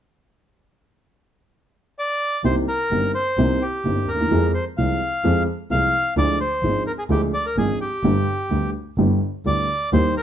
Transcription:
1.99 D5
2.44 C2 C3 D#3 A#3 C4 G4 C5
2.68 A#4
2.91 G1 G2 D#3 A#3 C4 G4
3.15 C5
3.37 C2 C3 D#3 A#3 C4 G4
3.62 G4
3.85 G1 G2 D#3 A#3 C4 G4
4.07 D#2 A#4
4.14 D2
4.21 D#2
4.26 E2
4.31 F2 F3 G#3 C4 G#4
4.54 C5
4.77 C2 C3 F3 G#3 C4 G#4 F5
5.24 F2 F3 G#3 C4 G#4
5.70 C2 C3 F3 G#3 C4 G#4 F5
6.17 D2 D3 F3 G#3 D4 G#4 D5
6.41 C5
6.63 G#1 G#2 F3 G#3 D4 G#4
6.87 A#4
6.98 G#4
7.09 D2 D3 F3 G#3 D4 G4 G#4
7.34 D5
7.46 A#4
7.57 G#1 G#2 F3 G#3 D4 G#4
7.81 G4
8.03 G1 G2 D3 G3 B3 G4
8.50 D2 D3 G3 B3 G4
8.98 G1 G2 D3 G3 B3 G4
9.45 D2 D3 G3 B3 G4 D5
9.93 D#2 D#3 G3 A#3 G4 C5
10.17 A#4

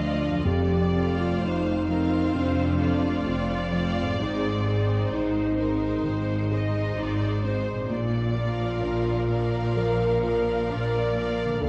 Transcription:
Already playing: D2 D3 F3 A3 D4 F4 A4 D5 F5 A5
0.00 D#5
0.28 F2
0.32 F3
0.37 F4
0.41 F2 C5
0.46 F1 F2 G4 D5
0.93 A3 F4 A4 C5 F5
1.19 F4
1.41 F1 F2 D#4 F4 C5
1.87 F3 C4 F4 A#4 C5 F5
2.34 F1 F2 C3 D4 C5
2.80 A3 F4 A4 C5 D5 F5
3.26 F1 F2 C4 F4
3.72 F3 A3 F4 C5 F5
4.02 G#2
4.06 C4
4.11 D#4 G#4
4.18 G#1 G#2 G#3 C4 D#4 C5
4.65 G#3 D#4 G#4 C5
5.11 G#1 G#2 D#4 C5
5.57 G#3 C4 D#4 A#4 C5
6.03 G#1 G#2 D#3 C5
6.51 G#3 D#4 G#4 C5 D#5
6.97 G#1 G#2 D#4 D5
7.43 G#3 C4 D#4 C5
7.71 A#2
7.76 A#3
7.81 D4
7.85 F4
7.89 A#1 A#2 F4 D5
8.35 F3 F4 A#4 D5 F5
8.82 A#1 A#2 D4 A#4
9.29 F3 A#3 A#4 D5 F5
9.76 A#1 A#2 F3 A#4
10.23 F3 F4 A#4 D5 F5
10.70 A#1 A#2 D4 A#4 D5
11.15 F3 A#3 A#4 D5 F5
11.44 D3
11.49 A3
11.53 D4
11.58 D2 F3 F4 A4
11.63 D2 D5 F5

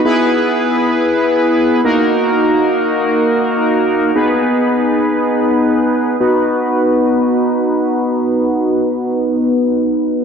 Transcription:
0.05 B3 E4 G#4 B4
1.84 A#3 D#4 F#4 A#4
4.15 B3 D#4 G#4 B4
6.20 B3 D#4 F#4 B4

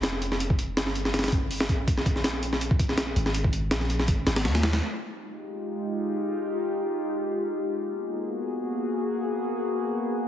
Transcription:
Already playing: F1
0.03 snare, closed hi-hat
0.22 closed hi-hat
0.32 snare
0.40 closed hi-hat
0.50 kick
0.59 closed hi-hat
0.77 G1, snare, closed hi-hat
0.87 snare
0.95 closed hi-hat
1.05 snare
1.14 snare, closed hi-hat
1.19 snare, closed hi-hat
1.24 snare, closed hi-hat
1.28 snare, closed hi-hat
1.32 kick, closed hi-hat
1.51 open hi-hat
1.60 snare
1.69 kick, closed hi-hat
1.88 G#1, kick, closed hi-hat
1.98 snare
2.06 kick, closed hi-hat
2.16 snare
2.24 A#1, snare, closed hi-hat
2.43 closed hi-hat
2.53 snare
2.61 closed hi-hat
2.71 kick
2.79 kick, closed hi-hat
2.89 snare
2.98 snare, closed hi-hat
3.16 G#1, closed hi-hat
3.26 snare
3.34 closed hi-hat
3.44 kick
3.53 closed hi-hat
3.71 A#1, snare, closed hi-hat
3.81 snare
3.90 closed hi-hat
3.99 snare
4.08 G#1, kick, closed hi-hat
4.27 G#1, snare, closed hi-hat
4.36 snare, closed hi-hat
4.45 D#2, snare, closed hi-hat
4.55 snare, closed hi-hat
4.63 snare, closed hi-hat
4.73 snare, closed hi-hat
4.82 G#3 D#4 F4 G4
7.76 A#3 B3 F#4 G#4

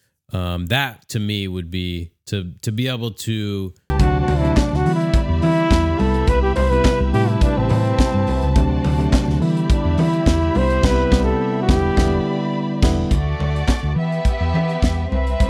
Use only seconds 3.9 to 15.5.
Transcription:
Already playing: C3 G3 A3 E4 G4 A5
3.99 D2 C3 F#3 A3 D4 F#4 C5 D5, kick, closed hi-hat, muted conga
4.20 F#4
4.28 D2, open hi-hat, muted conga
4.38 C3 E4
4.42 F#3 A3 D4, closed hi-hat
4.56 D4, kick, snare, closed hi-hat, high conga
4.72 D2, snare
4.76 F#4
4.85 D3 E3 G3 B3 E4 G4 D5 E5 B5, open hi-hat
4.95 E4
5.01 closed hi-hat
5.14 kick, closed hi-hat, muted conga
5.29 E2
5.42 E3 E4, open hi-hat, muted conga, low conga
5.58 closed hi-hat
5.71 E2, kick, snare, closed hi-hat, high conga
5.98 C2 C3 G3 B3 E4 A4 B4, open hi-hat, high conga
6.14 closed hi-hat
6.27 C2 B4, kick, closed hi-hat, muted conga
6.43 G4
6.56 C2 C5, open hi-hat, muted conga
6.71 C3 G3 B3 E4 B4, closed hi-hat
6.84 kick, snare, closed hi-hat, high conga
7.00 C2
7.13 A2 C3 G3 A3 E4 G4 A5, open hi-hat
7.29 E4, closed hi-hat
7.41 D4, kick, closed hi-hat, muted conga
7.57 A1 C4
7.69 A2, open hi-hat, low conga
7.85 closed hi-hat
7.99 kick, snare, closed hi-hat, high conga
8.14 G2
8.27 C2, open hi-hat, high conga
8.42 C#2, closed hi-hat
8.55 D2 C3 F#3 A3 D4 F#4 C5 D5, kick, closed hi-hat, muted conga
8.84 D2, open hi-hat, muted conga
8.98 C3 F#3 A3 D4, closed hi-hat
9.12 kick, snare, closed hi-hat, high conga
9.28 D2, snare
9.40 D3 E3 G3 B3 E4 G4 D5 E5 B5, open hi-hat
9.57 closed hi-hat
9.70 D4, kick, closed hi-hat, muted conga
9.85 E2
9.98 E3 E4, open hi-hat, low conga
10.13 closed hi-hat
10.26 E2, kick, snare, closed hi-hat, high conga
10.54 C2 C3 G3 B3 C4 D4 C5, open hi-hat, high conga
10.62 E4
10.70 closed hi-hat
10.83 C2 C3 G3 B3 B4, kick, snare, crash
10.91 E4
11.11 C2 C3 G3 B3, kick, snare
11.24 A4
11.62 G4
11.68 E1 D3 G3 B3 E4 D5 B5, kick, snare
11.97 E1 D3 G3 B3 E4, kick, snare
12.82 E1 D3 G3 B3 E4, kick, snare, crash
13.11 D2 A3 F#4 D5, kick, closed hi-hat, muted conga
13.39 D2, muted conga
13.56 closed hi-hat
13.67 kick, snare, closed hi-hat, high conga
13.83 D2
13.96 E3 B3 G4 E5
14.12 closed hi-hat
14.25 kick, closed hi-hat, muted conga
14.40 E2
14.54 E3, muted conga, low conga
14.69 closed hi-hat
14.82 E2, kick, snare, closed hi-hat, high conga
15.11 C2 C4 B4 E5, high conga
15.27 closed hi-hat
15.40 C2, kick, closed hi-hat, muted conga

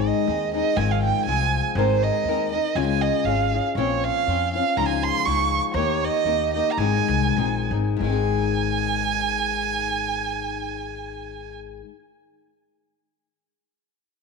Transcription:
Already playing: G#2 D#3 G#3 C4 D#4 G#4
0.05 D#5
0.27 D#2 G#3 C4 D#4 G#4
0.54 G#3 C4 D#4 G#4 D#5
0.76 G#1 G#2 D#3 F3 G#3 C4 G#4 G#5
0.91 F5
1.03 G5
1.26 C2 F3 G#3 C4 G#4 G#5
1.75 G#1 G#3 C4 D#4 A#4 C5
2.03 D#5
2.24 D#2 G#3
2.28 C4 D#4 A#4
2.52 C4 D#4 A#4 D#5
2.75 C#2 C#3 G#3 C#4 F4 G#4 G#5
2.87 G#5
3.01 D#5
3.24 G#1 G#3 C#4 F4 G#4 F5
3.54 C#4 F4 G#4
3.75 A#1 A#2 F3 C4 C#4 F4 C#5
4.04 F5
4.27 F2 F3 C4 C#4 F4
4.54 C4 C#4 F4 F5
4.76 C#2 C#3 F3 G#3 D#4 F4 A#5
4.89 G#5
5.03 C6
5.25 C#2 F3 G#3 D#4 F4 C#6
5.74 D#2 D#3 A#3 D#4 G4 C#5
6.04 D#5
6.24 D#2 D#3 A#3 D#4 G4
6.54 A#3 D#4 G4 D#5
6.72 A#5
6.77 G#1 G#2 D#3 G#3 C4 D#4 G#4 G#5
7.08 C2
7.36 A#1 G#3 C4 D#4 G#4
7.71 G#1 G#3 C4 D#4 G#4
7.97 G#1 G#2
8.01 D#3 G#3 G#5
8.07 C4 D#4
8.13 G#4

